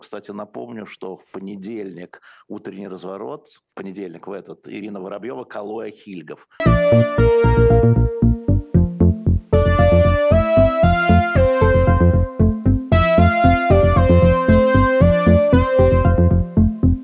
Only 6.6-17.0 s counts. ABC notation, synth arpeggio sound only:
X:1
M:4/4
L:1/8
Q:1/4=115
K:Flyd
V:1 name="Synth arpeggio sound"
F, _B, z _B f z B, D | F, A, z A f z A, C | F, A, z A f z A, C | F, A, C G f F, A, C |
F, A, C G f F, A, C |]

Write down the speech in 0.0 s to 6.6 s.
Кстати, напомню, что в понедельник утренний разворот, в понедельник в этот, Ирина Воробьева, Калоя Хильгов.